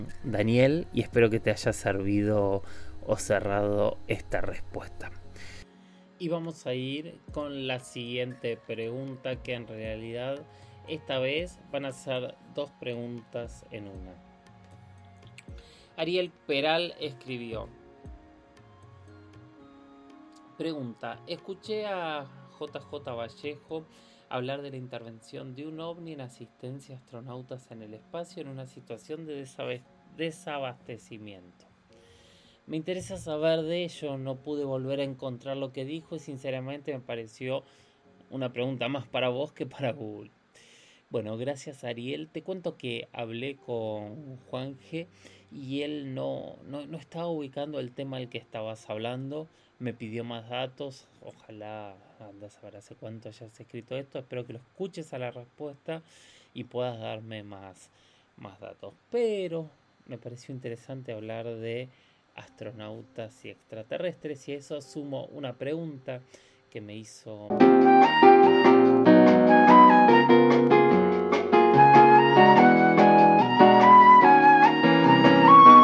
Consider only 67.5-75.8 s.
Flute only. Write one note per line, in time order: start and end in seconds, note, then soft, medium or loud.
67.84 68.06 G5 medium
68.05 68.24 A#5 loud
68.25 68.48 G5 medium
68.47 68.66 A#5 loud
69.49 69.72 G#5 medium
69.70 69.91 B5 loud
69.90 70.09 G#5 medium
70.12 70.23 A#5 medium
71.76 72.20 G#5 medium
72.19 72.60 A#5 loud
72.59 73.01 F#5 medium
73.00 73.43 G#5 medium
73.41 73.84 A#5 medium
73.83 74.26 B5 medium
74.24 74.67 G#5 medium
74.66 75.07 A#5 medium
75.07 75.49 A#5 medium
75.48 75.83 C#6 loud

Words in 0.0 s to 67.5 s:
Daniel y espero que te haya servido o cerrado esta respuesta. Y vamos a ir con la siguiente pregunta que en realidad esta vez van a ser dos preguntas en una. Ariel Peral escribió. Pregunta, escuché a JJ Vallejo hablar de la intervención de un ovni en asistencia a astronautas en el espacio en una situación de desabastecimiento. Me interesa saber de ello, no pude volver a encontrar lo que dijo y sinceramente me pareció una pregunta más para vos que para Google. Bueno, gracias Ariel. Te cuento que hablé con Juan G y él no, no, no, estaba ubicando el tema del que estabas hablando. Me pidió más datos. Ojalá andas a ver hace cuánto hayas escrito esto. Espero que lo escuches a la respuesta y puedas darme más, más datos. Pero me pareció interesante hablar de astronautas y extraterrestres y eso sumo una pregunta que me hizo